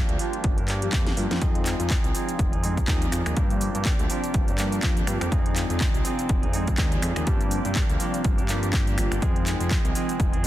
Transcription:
Already playing: F3 G3 A#3 D4 F4 G4
0.09 D2, closed hi-hat
0.19 F3 G3 A#3 D4 F4 G4, open hi-hat
0.33 closed hi-hat
0.44 G1 F3 G3 A#3 D4 F4, kick, closed hi-hat
0.57 G2 A#3 D4 G4, closed hi-hat
0.68 F3 A#3 D4 G4, clap, open hi-hat
0.82 F3 G3 A#3 D4 G4, closed hi-hat
0.92 F2 F3 A#3, kick, clap, closed hi-hat
1.06 A#3 D4 G4, snare, closed hi-hat
1.17 G2 F3 G3 A#3 D4 F4, open hi-hat
1.30 F2 A#3 D4 G4, snare, closed hi-hat
1.41 F2 F3 G#3 C4 D#4 F4 G#4 D5, kick, closed hi-hat, shaker
1.55 closed hi-hat
1.66 clap, open hi-hat, shaker
1.79 F2 D#4 G#4, closed hi-hat, shaker
1.90 C4 D#4, kick, clap, closed hi-hat, shaker
2.04 C2, closed hi-hat, shaker
2.14 F3 G#3 C4 D#4 F4 G#4, open hi-hat, shaker
2.29 closed hi-hat, shaker
2.38 F1 F3 G#3 C4 D#4 F4, kick, closed hi-hat, shaker
2.52 F2 D#4 G#4, closed hi-hat
2.63 F3 G#3 C4 D#4 F4 G#4, open hi-hat, shaker
2.77 G#4, kick, closed hi-hat, shaker
2.87 D#2 C4 D#4 G#4, kick, clap, closed hi-hat, shaker
3.01 D#4 G#4, closed hi-hat, shaker
3.12 F2 F3 G#3 C4 D#4 F4, finger snap, open hi-hat, shaker
3.26 D#2 D#4 G#4, finger snap, closed hi-hat, shaker
3.36 G2 F3 G3 A#3 D4 F4 G4, kick, closed hi-hat, shaker
3.50 closed hi-hat, shaker
3.61 open hi-hat, shaker
3.74 G2 A#3 D4 G4, closed hi-hat, shaker
3.85 F3 A#3 D4, kick, clap, closed hi-hat, shaker
3.99 D2, closed hi-hat, shaker
4.09 F3 G3 A#3 D4 F4 G4, open hi-hat, shaker
4.24 closed hi-hat, shaker
4.34 G1 F3 G3 A#3 D4 F4, kick, closed hi-hat, shaker
4.47 G2 A#3 D4 G4, closed hi-hat, shaker
4.58 F3 G3 A#3 D4 F4 G4, clap, open hi-hat, shaker
4.72 closed hi-hat, shaker
4.82 F2 F3 A#3 D4 G4, kick, clap, closed hi-hat, shaker
4.96 A#3 D4 G4, closed hi-hat, shaker
5.07 G2 F3 G3 A#3 D4 F4, finger snap, open hi-hat, shaker
5.21 F2 A#3 D4 G4, finger snap, closed hi-hat, shaker
5.31 F2 F3 G#3 C4 D#4 F4 G#4, kick, closed hi-hat, shaker
5.46 closed hi-hat
5.56 clap, open hi-hat, shaker
5.69 F2 D#4 G#4, closed hi-hat, shaker
5.80 C4 D#4, kick, clap, closed hi-hat, shaker
5.94 C2, closed hi-hat, shaker
6.04 F3 G#3 C4 D#4 F4 G#4, open hi-hat, shaker
6.19 closed hi-hat, shaker
6.29 F1 F3 G#3 C4 D#4 F4, kick, closed hi-hat, shaker
6.43 F2 D#4 G#4, closed hi-hat
6.53 F3 G#3 C4 D#4 F4 G#4, open hi-hat, shaker
6.67 kick, closed hi-hat, shaker
6.78 D#2 C4 D#4 G#4, kick, clap, closed hi-hat, shaker
6.92 D#4 G#4, closed hi-hat, shaker
7.02 F2 F3 G#3 C4 D#4 F4, finger snap, open hi-hat, shaker
7.16 D#2 D#4 G#4, finger snap, closed hi-hat, shaker
7.26 G2 F3 G3 A#3 D4 F4 G4, kick, closed hi-hat, shaker
7.41 closed hi-hat, shaker
7.51 open hi-hat, shaker
7.65 G2 A#3 D4 G4, closed hi-hat, shaker
7.75 F3 A#3 D4 G4, kick, clap, closed hi-hat, shaker
7.89 D2, closed hi-hat, shaker
7.99 F3 G3 A#3 D4 F4 G4, open hi-hat, shaker
8.14 closed hi-hat, shaker
8.24 G1 F3 G3 A#3 D4 F4, kick, closed hi-hat, shaker
8.38 G2 A#3 D4 G4, closed hi-hat, shaker
8.48 F3 G3 A#3 D4 F4 G4, clap, open hi-hat, shaker
8.63 closed hi-hat, shaker
8.73 F3 A#3 D4 G4, kick, clap, closed hi-hat, shaker
8.86 A#3 D4 G4, closed hi-hat, shaker
8.97 G1 F3 G3 A#3 D4 F4, finger snap, open hi-hat, shaker
9.11 G1 A#3 D4 G4, finger snap, closed hi-hat, shaker
9.21 F2 D#3 F3 G#3 C4 D#4 F4 G#4 C5, kick, closed hi-hat, shaker
9.36 closed hi-hat
9.46 clap, open hi-hat, shaker
9.60 F2 G#3 C4 G#4, closed hi-hat, shaker
9.70 D#3 G#3 G#4, kick, clap, closed hi-hat, shaker
9.85 C2, closed hi-hat, shaker
9.94 D#3 F3 G#3 C4 D#4 F4 G#4, open hi-hat, shaker
10.09 closed hi-hat, shaker
10.19 F1 F3 G#3 C4 D#4 F4, kick, closed hi-hat, shaker
10.33 F2 G#3 C4 G#4, closed hi-hat
10.43 D#3 F3

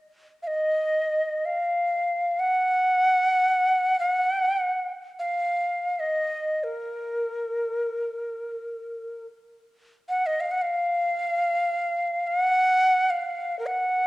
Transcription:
0.43 F5
0.47 D#5
1.45 F5
2.40 F#5
4.00 F#5
5.19 F5
6.00 D#5
6.63 A#4
10.09 F#5
10.26 D#5
10.40 F5
10.51 F#5
10.62 F5
12.27 F5
12.38 F#5
13.10 F5
13.59 A#4
13.67 F#5

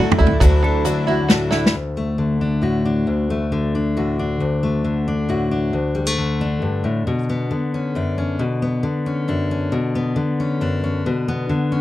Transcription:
Already playing: D2 E2 D3 F#3 A3 D4 E4 F#4 D5
0.00 E4
0.12 mid tom
0.18 D2 A3 D4 E4 F#4 D5
0.27 floor tom
0.40 D2 D3 F#3 A3 D4 E4 F#4, kick, closed hi-hat
0.63 D4 A4
0.85 D3 F#3 A3 D4 E4 F#4, closed hi-hat
1.07 E4 F#4
1.28 A2 F#3 A3 D4 E4 F#4, snare, closed hi-hat
1.51 A3 D4 E4, snare
1.66 snare
1.74 D2
1.97 A3
2.18 D3
2.41 D4
2.62 A2 F#4
2.85 D4
3.07 D2
3.30 A3
3.52 D3
3.75 D4
3.97 A2 F#4
4.19 D4
4.40 D2
4.63 A3
4.84 D3
5.08 D4
5.29 A2 F#4
5.51 D4
5.73 D2
5.95 G3
6.06 A3
6.18 D3
6.41 D4
6.62 G2
6.84 A2
7.07 B2
7.29 B3
7.51 D3
7.74 C#4
7.95 F#2 D4
8.18 C#4
8.39 B2
8.62 B3
8.83 D3
9.06 C#4
9.28 F#2 D4
9.51 C#4
9.72 B2
9.95 B3
10.16 D3
10.40 C#4
10.61 F#2 D4
10.84 C#4
11.06 B2
11.28 B3
11.49 D3
11.72 C#4

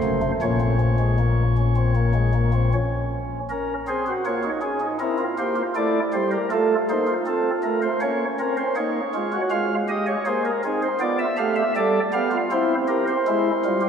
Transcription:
Already playing: A3 C5
0.03 F#1 F#2 A#3
0.22 A3
0.42 A#1 A#2 A#3 C#4 C#5
0.61 C4
0.81 C#4
0.99 G#3
1.19 A#3
1.58 C#4
1.77 C4
1.96 A#3
2.15 G#3
2.34 A#3
2.53 C4
2.74 C#4
3.50 C#4 A#4
3.88 C4 G#4 C5
4.07 F#4
4.26 A#3 F4 C#5
4.44 D#4
4.62 C#4 G#4
4.81 D#4
5.00 C4 E4 A#4
5.19 F4
5.39 A#3 G4 C5
5.56 F4
5.76 A3 E4 D5
6.13 G3 G4 C5
6.32 A#4
6.51 A3 F4 A4
6.90 A#3 D#4 C5
7.08 F4
7.27 C4 A4
7.63 A3 A#4
7.83 C5
8.01 A#3 C#4 C#5
8.40 C4 A#4
8.57 C5
8.76 A#3 D#4 C#5
9.14 G#3 F4
9.33 F#4
9.51 G#3 F4 F5
9.89 G4 D#5
10.07 C#5
10.26 A#3 G#4 C5
10.45 A#4
10.64 C4 D#4 G#4
10.83 C5
11.00 B3 F4 D5
11.19 E5
11.38 A3 G4 F5
11.56 E5
11.76 G3 A4 D5
12.13 B3 G4 F5
12.32 F4
12.51 C4 E4 C5
12.88 G4 A#4
13.08 C5
13.27 G#3 E4
13.65 G3 F4
13.82 G4

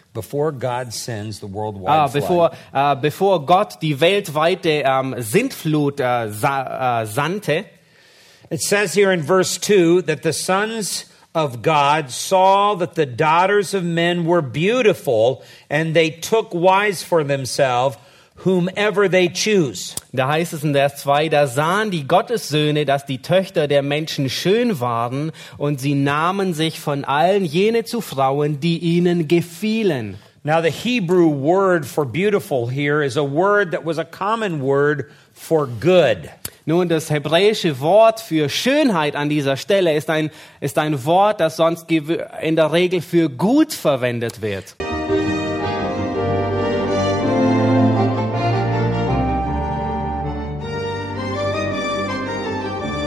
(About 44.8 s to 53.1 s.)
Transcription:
Already playing: D#3 G3 A#3 D#4 G4 D#5 G5 A#5
44.82 A#4
44.90 D#2 A#3 D#4 G4
45.00 D#4
45.07 G1 G2 A#3 D#4 G4 D#5
45.17 G3
45.25 G1 G2 A#3 D#4
45.35 D#4
45.43 G1 G2 A#3 D#4
45.52 A#4
45.61 G1 G2 G#3 D#4 G4 G#4 D#5
45.71 G5
45.77 G1 G2 C4 D#4 A#4 C5
45.88 G4
45.97 G1 G2 A#3 D#4
46.07 A#3
46.14 G1 G2 A#3 D4 G4 A#4 D5 G5
46.24 D3
46.33 D4
46.42 D3
46.50 A#3 G4 A#4 D5
46.60 D5
46.69 G4
46.77 G5
46.86 A#3 D4 G4 D5
46.96 G4
47.14 D3
47.22 A1 A2 A3 C4 F4 C5 F5
47.32 A3
47.42 C4
47.50 F4
47.59 C5
47.69 F4
47.78 F5
47.87 C6
47.96 G3 G4 C5
48.05 F4
48.14 A3 C4 A4
48.24 A3
48.32 A#1 A#2 F3 A#3 D4 F4 A#4 D5 F5
48.43 F3
48.50 G3 A#3 G4
48.61 D4
48.69 A3 A4 D5
48.79 A#4
48.88 A#3 A#4 D5
48.98 D6
49.06 C2 C3 F3 G3 C4 F4 G4 G5
49.16 C4
49.25 D#3 G3 D#4
49.36 G4
49.46 D2 D3 G3 A#3 D4 A#5
49.56 D4
49.66 G3
49.76 G4
49.86 A#4
49.96 G4
50.05 G5
50.15 A#5
50.23 D3 F#3 A3 D4 A4 F#5 A5
50.34 D4
50.43 A3
50.54 F#4
50.61 G1 G2 A#3 D4 G4 A#4 A#5
50.72 A#3
50.81 D4
50.90 G4
50.99 A#4
51.08 D5
51.17 C4 C5 G5 C6
51.27 D5
51.35 D4 A#4 D5 D6
51.45 G4
51.53 D4 D#4 D#5 D#6
51.63 A#3
51.71 G2 C4 D4 D5 D6
51.82 C4
51.92 D#4
52.00 G4
52.08 C4 C5 C6
52.18 D#5
52.25 A#3 A#4 G5 A#5
52.36 D#5
52.44 A3 A4 C5 A5
52.55 G4
52.63 G3 D#4 G4 G5
52.73 C4
52.81 D2 D3 A3 D4 F#4 D5 D6
52.91 D4
53.01 F#4

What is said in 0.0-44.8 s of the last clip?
before God sends the worldwide Ah, flood, bevor, äh, bevor Gott die weltweite ähm, Sintflut äh, sa äh, sandte, it says here in verse 2 that the sons of God saw that the daughters of men were beautiful, and they took wives for themselves, whomever they choose. da heißt es in Vers 2, da sahen die Gottessöhne, dass die Töchter der Menschen schön waren, und sie nahmen sich von allen jene zu Frauen, die ihnen gefielen. Now, the Hebrew word for beautiful here is a word that was a common word for good. Nun, das hebräische Wort für Schönheit an dieser Stelle ist ein, ist ein Wort, das sonst in der Regel für gut verwendet wird.